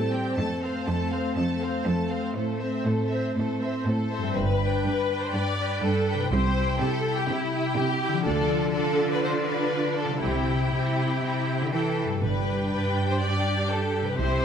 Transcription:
0.00 0.29 A2 soft
0.00 0.33 G3 soft
0.00 0.13 A3 soft
0.00 2.31 C4 soft
0.00 0.13 A4 soft
0.00 0.13 A5 soft
0.12 0.37 C4 soft
0.12 0.37 G4 soft
0.12 0.37 G5 soft
0.36 0.78 F2 medium
0.36 0.60 A3 soft
0.36 4.07 A3 soft
0.36 0.60 A4 soft
0.36 0.59 A5 soft
0.62 0.86 C4 soft
0.62 0.87 C5 soft
0.62 0.87 F5 soft
0.86 1.28 F2 soft
0.86 1.11 A3 soft
0.86 1.11 A4 soft
0.86 1.11 A5 soft
1.10 1.36 C4 soft
1.10 1.36 C5 soft
1.10 1.35 F5 soft
1.36 1.77 F2 soft
1.36 1.59 A3 soft
1.36 1.59 A4 soft
1.36 1.59 A5 soft
1.61 1.85 C4 soft
1.61 1.85 C5 soft
1.61 1.86 F5 soft
1.85 2.27 F2 soft
1.85 2.10 A3 soft
1.85 2.10 A4 soft
1.85 2.10 A5 soft
2.10 2.35 C4 soft
2.10 2.36 C5 soft
2.10 2.35 F5 soft
2.34 2.77 A2 soft
2.34 2.59 A3 soft
2.34 4.06 C4 soft
2.34 2.59 A4 soft
2.34 2.58 C5 soft
2.60 2.86 C4 soft
2.60 2.86 C5 soft
2.60 2.85 E5 soft
2.84 3.28 A2 soft
2.84 3.11 A3 soft
2.84 3.11 A4 soft
2.84 3.10 C5 soft
3.09 3.36 C4 soft
3.09 3.36 C5 soft
3.09 3.35 E5 soft
3.35 3.78 A2 soft
3.35 3.59 A3 soft
3.35 3.59 A4 soft
3.35 3.59 C5 soft
3.61 3.86 C4 soft
3.61 3.86 C5 soft
3.61 3.86 E5 soft
3.85 4.27 A2 soft
3.85 4.11 A3 soft
3.85 4.32 A4 soft
3.85 4.11 C5 soft
4.11 4.36 C4 soft
4.11 4.35 C5 soft
4.11 4.36 E5 soft
4.18 6.25 G2 soft
4.22 6.17 G3 soft
4.27 8.17 G4 soft
4.32 4.83 B4 soft
4.32 6.32 D5 soft
4.36 4.77 G1 soft
4.36 4.77 G2 soft
4.60 5.08 D4 soft
4.60 5.08 B4 soft
4.60 5.09 G5 soft
4.85 5.26 G2 soft
4.85 5.22 B4 soft
5.09 5.57 D4 soft
5.09 5.57 B4 soft
5.09 5.58 G5 soft
5.23 5.34 C5 soft
5.33 5.75 G2 soft
5.33 5.82 D5 medium
5.58 6.06 D4 soft
5.58 6.06 B4 soft
5.58 6.07 G5 soft
5.81 6.24 G2 soft
5.81 6.18 A4 medium
6.07 6.31 D4 soft
6.07 6.31 B4 soft
6.07 6.31 G5 soft
6.14 8.19 C3 soft
6.18 8.21 G3 soft
6.18 6.32 B4 soft
6.23 8.24 E4 soft
6.27 6.79 C5 medium
6.27 8.26 E5 soft
6.31 6.73 C2 medium
6.31 6.73 C3 soft
6.31 6.55 E4 soft
6.31 6.55 G4 soft
6.31 6.56 G5 soft
6.56 7.03 E4 soft
6.56 7.04 G4 soft
6.56 7.05 G5 soft
6.79 7.21 C3 medium
6.79 7.15 A4 medium
7.05 7.51 E4 soft
7.05 7.52 G4 soft
7.05 7.52 G5 soft
7.18 7.29 G4 soft
7.28 7.69 C3 medium
7.28 7.77 E4 medium
7.53 8.00 E4 soft
7.53 8.00 G4 soft
7.53 8.01 G5 soft
7.76 8.18 C3 medium
7.76 8.24 G4 medium
8.01 8.25 E4 soft
8.01 8.25 G4 soft
8.01 8.26 G5 soft
8.08 10.16 D3 soft
8.12 10.18 F3 soft
8.17 10.20 F4 soft
8.21 8.71 D4 soft
8.21 8.71 F4 soft
8.21 8.72 A4 medium
8.21 10.22 D5 soft
8.26 8.71 D2 soft
8.26 10.19 D3 medium
8.26 8.72 D5 soft
8.73 10.20 D4 soft
8.73 10.19 F4 soft
8.73 9.10 A4 medium
8.73 10.19 D5 medium
9.11 9.23 B4 medium
9.23 9.31 C5 medium
9.48 9.96 B4 medium
9.98 10.22 A4 medium
10.05 12.15 C3 soft
10.09 12.08 G3 soft
10.14 12.20 E4 soft
10.18 10.69 C2 soft
10.18 10.66 C3 soft
10.18 11.69 E4 soft
10.18 11.69 G4 soft
10.18 12.22 E5 soft
10.22 11.69 E4 soft
10.22 11.70 G5 soft
10.73 11.19 C3 soft
11.22 11.59 C3 soft
11.61 11.73 D3 soft
11.72 12.22 E3 soft
11.72 12.02 E4 soft
11.72 11.81 G4 soft
11.72 12.21 A4 soft
11.72 12.02 G5 soft
12.05 14.13 G2 soft
12.09 14.04 G3 soft
12.14 14.44 G4 soft
12.18 14.15 G2 soft
12.18 14.19 D5 soft
12.22 12.68 G1 soft
12.22 14.16 D4 soft
12.22 14.44 G4 soft
12.22 12.71 B4 medium
12.22 14.16 G5 soft
12.72 13.08 B4 soft
13.09 13.21 C5 soft
13.20 13.69 D5 medium
13.70 14.07 A4 medium
14.01 14.44 C3 soft
14.06 14.44 G3 soft
14.06 14.19 B4 soft
14.10 14.44 E4 soft
14.15 14.44 E4 soft
14.15 14.44 C5 medium
14.15 14.44 E5 soft
14.19 14.44 C2 soft
14.19 14.44 C3 soft
14.19 14.44 E5 soft

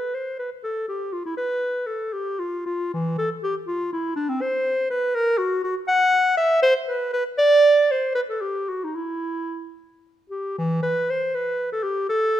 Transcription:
0.00 0.16 B4 medium
0.14 0.39 C5 medium
0.39 0.50 B4 medium
0.64 0.88 A4 medium
0.88 1.14 G4 medium
1.13 1.25 F4 medium
1.26 1.36 E4 medium
1.37 1.88 B4 medium
1.87 2.15 A4 medium
2.13 2.41 G4 medium
2.39 2.65 F4 medium
2.66 2.92 F4 medium
2.94 3.18 E3 medium
3.18 3.30 A4 medium
3.43 3.55 G4 medium
3.67 3.92 F4 medium
3.93 4.15 E4 medium
4.16 4.30 D4 medium
4.29 4.43 C4 medium
4.41 4.90 C5 loud
4.90 5.17 B4 medium
5.15 5.39 A#4 loud
5.38 5.63 F#4 medium
5.64 5.75 F#4 medium
5.88 6.36 F#5 loud
6.37 6.62 E5 loud
6.63 6.74 C5 loud
6.87 7.12 B4 medium
7.13 7.24 B4 medium
7.38 7.93 D5 loud
7.91 8.15 C5 medium
8.15 8.21 B4 medium
8.30 8.43 A4 medium
8.41 8.70 G4 medium
8.69 8.85 F#4 medium
8.84 8.97 D#4 medium
8.96 9.75 E4 medium
10.30 10.54 G4 medium
10.58 10.82 E3 medium
10.83 11.12 B4 medium
11.10 11.36 C5 medium
11.35 11.71 B4 medium
11.72 11.85 A4 medium
11.83 12.08 G4 medium
12.09 12.39 A4 loud

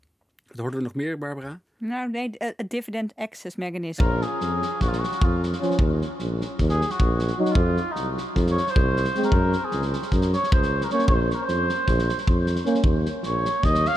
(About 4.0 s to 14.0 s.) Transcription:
4.00 4.23 A#1 loud
4.00 4.24 A#4 medium
4.00 kick loud
4.22 4.83 G#4 medium
4.22 snare soft
4.41 4.63 F2 medium
4.41 snare soft
4.62 snare soft
4.80 5.03 A#1 medium
4.80 4.89 F#4 medium
4.80 kick medium
4.80 snare soft
4.88 5.00 F4 medium
4.93 snare soft
4.99 5.26 F#4 medium
5.04 snare soft
5.12 snare soft
5.22 5.54 F2 medium
5.22 5.44 F4 medium
5.22 kick loud
5.43 snare soft
5.53 snare soft
5.61 5.77 F3 medium
5.61 5.77 C#4 medium
5.61 snare soft
5.71 snare soft
5.79 6.02 D#2 medium
5.79 kick medium
6.02 snare soft
6.19 6.42 A#1 medium
6.19 snare soft
6.41 snare soft
6.59 6.82 D#2 medium
6.59 kick medium
6.59 snare soft
6.69 6.92 G#4 loud
6.69 snare soft
6.81 snare soft
6.90 7.41 F#4 medium
6.90 snare soft
7.00 7.31 A#1 medium
7.00 kick medium
7.19 snare soft
7.28 snare soft
7.38 7.54 F#3 medium
7.38 7.55 D#4 medium
7.38 7.53 F#4 medium
7.46 snare soft
7.51 7.93 F4 medium
7.55 7.78 F2 loud
7.55 kick loud
7.77 snare soft
7.92 8.10 D#4 medium
7.92 snare soft
7.97 8.19 C2 medium
8.18 snare soft
8.36 8.58 F2 loud
8.36 kick medium
8.36 snare soft
8.47 snare soft
8.51 8.71 C#5 medium
8.58 snare soft
8.67 9.24 C5 medium
8.67 snare soft
8.76 9.07 C2 medium
8.76 kick loud
8.97 snare soft
9.05 snare soft
9.15 9.32 G#3 medium
9.15 9.32 C4 medium
9.15 snare soft
9.23 9.66 A#4 medium
9.23 snare soft
9.32 9.54 F#2 loud
9.32 kick medium
9.53 snare soft
9.64 9.84 G#4 medium
9.72 9.95 C#2 medium
9.72 snare soft
9.82 snare soft
9.93 snare soft
10.02 snare soft
10.12 10.34 F#2 medium
10.12 kick medium
10.12 snare soft
10.22 snare soft
10.33 10.51 C#5 loud
10.33 snare soft
10.44 snare soft
10.52 10.84 C#2 medium
10.52 10.86 C5 medium
10.52 kick loud
10.63 snare soft
10.81 10.92 A#4 medium
10.81 snare soft
10.90 11.08 A#3 soft
10.90 11.07 C#4 medium
10.90 11.07 C#5 medium
10.90 snare soft
10.99 snare soft
11.08 11.31 A#1 loud
11.08 11.28 C5 medium
11.08 kick loud
11.31 11.46 A#4 medium
11.31 11.36 C5 medium
11.31 snare soft
11.45 11.71 F2 medium
11.45 12.29 C5 medium
11.45 snare soft
11.70 snare soft
11.88 12.10 A#1 medium
11.88 kick medium
11.88 snare soft
11.99 snare soft
12.09 snare soft
12.18 snare soft
12.27 12.60 F2 medium
12.27 kick medium
12.47 snare soft
12.56 snare soft
12.65 12.82 A#3 medium
12.65 12.81 C#4 medium
12.65 snare soft
12.75 snare soft
12.84 13.06 D#2 medium
12.84 kick loud
13.06 snare soft
13.23 13.46 A#1 medium
13.23 13.66 C#5 medium
13.23 snare soft
13.45 snare soft
13.63 13.86 D#2 medium
13.63 13.89 D#5 loud
13.63 kick medium
13.63 snare soft
13.75 snare soft
13.85 13.97 F5 loud
13.85 snare soft

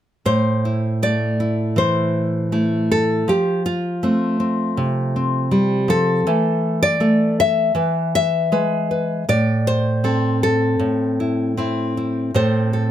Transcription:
0.25 3.27 A2 medium
0.25 1.02 C5 medium
0.65 1.39 E4 soft
1.02 2.52 A3 medium
1.02 1.78 D5 medium
1.40 2.51 E4 soft
1.76 3.22 E3 medium
1.76 2.90 C5 medium
2.52 3.32 A3 medium
2.52 3.27 E4 soft
2.92 3.28 A4 medium
3.28 5.87 F3 medium
3.28 3.65 G4 medium
3.66 6.26 F4 medium
4.03 5.51 A3 medium
4.03 4.39 C4 soft
4.40 5.14 C4 soft
4.77 6.22 C3 medium
5.16 6.27 C4 soft
5.51 5.89 G3 medium
5.88 6.26 F3 medium
5.88 6.82 A4 medium
6.27 7.74 E3 medium
6.27 6.99 A3 soft
6.83 7.38 D5 loud
7.00 7.71 A3 medium
7.00 7.71 A4 soft
7.40 8.14 E5 loud
7.75 9.28 E3 medium
7.75 8.51 B4 soft
8.15 9.28 E5 loud
8.52 9.23 G#3 medium
8.52 8.90 B4 soft
8.91 9.24 B4 soft
9.29 10.78 A2 medium
9.29 10.04 D5 loud
9.67 11.20 C5 loud
10.04 11.56 C4 medium
10.04 10.42 A4 soft
10.43 12.35 A4 medium
10.79 12.33 A2 medium
11.20 11.57 E4 soft
11.57 12.30 C4 medium
11.57 11.96 E4 soft
11.97 12.35 E4 soft
12.34 12.90 A2 medium
12.34 12.90 C4 soft
12.34 12.73 A4 soft
12.34 12.90 C5 medium
12.73 12.90 A4 soft

